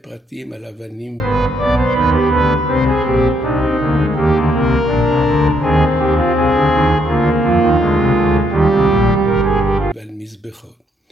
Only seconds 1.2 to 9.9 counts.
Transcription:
<<
  \new Staff \with { instrumentName = "Pipe organ" } { \time 4/4 \key c \phrygian \tempo 4 = 83 b'8 d''16 c''16 b'16 g'16 b'8 c''16 aes'16 g'8 ees'4 | \key ees \major g'8 bes'4. aes'8 g'16 f'16 aes'4 | f'8 f'4. g'4 bes'16 aes'16 g'16 f'16 | }
  \new Staff \with { instrumentName = "Pipe organ" } { \clef bass \time 4/4 \key c \phrygian << { b8 b4. c'4 d'16 c'16 bes16 aes16 | \key ees \major bes4 d'4 c'2 | bes4 aes4 g2 | } \\ { <g,, g,>8 <b,, b,>8 <ees, ees>8 <d, d>8 <c, c>8 <bes,, bes,>8 <c, c>8 <d, d>8 | <ees, ees>16 <d, d>16 <c, c>8 <bes,, bes,>16 <c, c>16 <d, d>8 <ees, ees>8 <ees, ees>8 <c, c>16 <d, d>16 <ees, ees>8 | <d, d>8 <f, f>16 <ees, ees>16 <d, d>16 <c, c>16 <d, d>8 <ees, ees>16 <c, c>16 <bes,, bes,>8 <g,, g,>4 | } >> }
>>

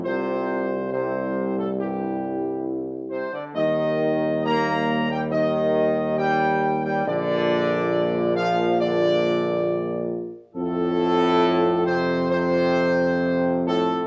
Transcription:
<<
  \new Staff \with { instrumentName = "Trumpet section" } { \time 4/4 \key bes \major \tempo 4 = 69 c''4 c''8. a'16 g'4 r8 c''16 d''16 | ees''4 bes''8. g''16 ees''4 g''8. g''16 | d''4. f''8 d''4. r8 | a'4. c''8 c''4. a'8 | }
  \new Staff \with { instrumentName = "French horn section" } { \time 4/4 \key bes \major << { f'4 e'2. | ees'1 | f'1 | f'1 | } \\ { g1 | g1 | bes1 | c'1 | } >> }
  \new Staff \with { instrumentName = "Trombone section" } { \clef bass \time 4/4 \key bes \major c4 c8. a,16 g,4 r8 c16 d16 | ees4 bes8. g16 ees4 g8. g16 | d4. f8 d4. r8 | a,4. c8 c4. a,8 | }
  \new Staff \with { instrumentName = "Tuba" } { \clef bass \time 4/4 \key bes \major c,2.~ c,8 r8 | ees,1 | bes,,2.~ bes,,8 r8 | f,1 | }
>>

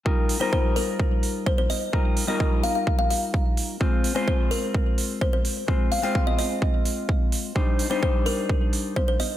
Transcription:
<<
  \new Staff \with { instrumentName = "Kalimba" } { \time 4/4 \key ees \major \tempo 4 = 128 r8. c''16 c''16 r16 bes'16 r4 r16 c''16 c''16 ees''16 r16 | r8. ees''16 r8 f''16 f''16 r16 f''16 f''16 r4 r16 | r8. c''16 c''16 r16 bes'16 r4 r16 c''16 c''16 r8 | r8 f''16 g''16 r16 ees''16 ees''8. r4. r16 |
r8. c''16 c''16 r16 bes'16 r4 r16 c''16 c''16 ees''16 r16 | }
  \new Staff \with { instrumentName = "Clean electric guitar" } { \time 4/4 \key ees \major <g ees' f' bes'>8. <g ees' f' bes'>2.~ <g ees' f' bes'>16 | <g ees' f' bes'>8. <g ees' f' bes'>2.~ <g ees' f' bes'>16 | <aes c' f' c''>8. <aes c' f' c''>2.~ <aes c' f' c''>16 | <aes c' f' c''>8. <aes c' f' c''>2.~ <aes c' f' c''>16 |
<g d' ees' c''>8. <g d' ees' c''>2.~ <g d' ees' c''>16 | }
  \new DrumStaff \with { instrumentName = "Drums" } \drummode { \time 4/4 bd8 hho8 bd8 hho8 bd8 hho8 bd8 hho8 | bd8 hho8 bd8 hho8 bd8 hho8 bd8 hho8 | bd8 hho8 bd8 hho8 bd8 hho8 bd8 hho8 | bd8 hho8 bd8 hho8 bd8 hho8 bd8 hho8 |
bd8 hho8 bd8 hho8 bd8 hho8 bd8 hho8 | }
>>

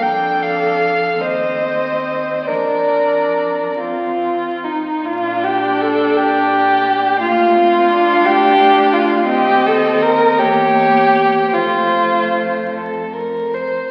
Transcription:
<<
  \new Staff \with { instrumentName = "Violin" } { \time 6/8 \key bes \major \tempo 4. = 51 g''8 f''4 ees''4. | d''4. r4. | r8 d''4. d''4 | f''8 f''4. f''4 |
ees''4. cis''4. | c''4. a'8 bes'8 c''8 | }
  \new Staff \with { instrumentName = "Violin" } { \time 6/8 \key bes \major a'4. c''4. | bes'4. f'4 ees'8 | f'8 g'8 a'8 g'4. | f'4. g'4 f'8 |
g'8 a'8 bes'8 g'4. | f'4. r4. | }
  \new Staff \with { instrumentName = "Viola" } { \time 6/8 \key bes \major d'4. c'4. | d'4. c'4 r8 | d'2. | bes8 c'8 d'2 |
c'4. bes4. | a2~ a16 r8. | }
  \new Staff \with { instrumentName = "Cello" } { \clef bass \time 6/8 \key bes \major f,4. ees,4. | f,2~ f,8 r8 | bes,4. bes,4. | d,4. d,4. |
ees,4. e,4. | f,2~ f,8 r8 | }
>>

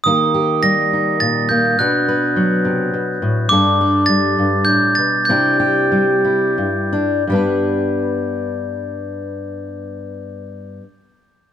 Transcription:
<<
  \new Staff \with { instrumentName = "Glockenspiel" } { \time 6/8 \key g \major \tempo 4. = 65 ees'''4 bes'''4 a'''8 g'''8 | fis'''4 r2 | d'''4 a'''4 g'''8 a'''8 | g'''4 r2 |
r2. | r2. | }
  \new Staff \with { instrumentName = "Steel-string acoustic guitar" } { \time 6/8 \key g \major << { <bes ees' g'>8 g'4 ees'4 bes8 | <d' fis' b'>8 b'2~ b'8 | <d' a'>8 a'2~ a'8 | <d' e' g'>8 g'4 e'4 d'8 |
<g b d' b'>2.~ | <g b d' b'>2. | } \\ { ees4 g4 bes,4 | b,4 fis8 c8 b,8 a,8 | g,4 g8 g,8 a,8 b,8 | c4 g4 g,4 |
g,2.~ | g,2. | } >> }
>>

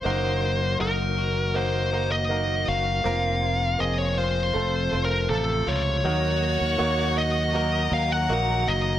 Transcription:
<<
  \new Staff \with { instrumentName = "Violin section" } { \time 4/4 \key ees \dorian \tempo 4 = 80 r1 | r1 | <ges' ges''>2 <bes' bes''>2 | }
  \new Staff \with { instrumentName = "Lead electric guitar" } { \time 4/4 \key ees \dorian c''4 bes'4 c''8. ees''8. f''8~ | f''4 ees''16 des''16 c''8~ \tuplet 3/2 { c''4 bes'8 } a'8 des''8~ | des''4. ees''4 f''16 ges''8. ees''8 | }
  \new Staff \with { instrumentName = "Grand piano" } { \time 4/4 \key ees \dorian <bes ees' ges' bes'>4 <bes ees' ges' bes'>4 <bes ees' ges' bes'>8 <bes ees' ges' bes'>8 <bes ees' ges' bes'>4 | <bes c' f' bes'>4 <bes c' f' aes'>4 <a c' f' a'>8 <a c' f' c''>8 <c a f' a'>4 | <ges bes ees' ges' bes'>4 <ges bes ees' ges' des''>4 <ges bes ees' ges' bes'>4 <ges bes ees' ges' bes'>4 | }
  \new Staff \with { instrumentName = "Grand piano" } { \clef bass \time 4/4 \key ees \dorian r1 | r1 | ees4. r2 r8 | }
  \new Staff \with { instrumentName = "Clean electric guitar" } { \time 4/4 \key ees \dorian ges8 bes8 ees'8 ges'8 bes8 ees'8 bes8 ges'8 | f,8 bes8 c'8 f'8 f,8 c'8 a8 f'8 | <ees ges'>8 bes8 ges'8 ees'8 ges'8 ees'8 ges'8 bes8 | }
  \new Staff \with { instrumentName = "Tonewheel organ" } { \clef bass \time 4/4 \key ees \dorian << { <ees ges ges'>1 | <c f f'>1 | <ees ges ges'>1 | } \\ { bes1~ | bes2 a2 | bes1 | } >> }
  \new Staff \with { instrumentName = "Fingered electric bass" } { \clef bass \time 4/4 \key ees \dorian ges,,4 ges,,2~ ges,,8 ges,,8 | f,,4 f,,4 f,,8 f,,8 a,,8 des,8 | ees,8. ees,16 ees,4. ees,8 bes,,8 ges,,8 | }
>>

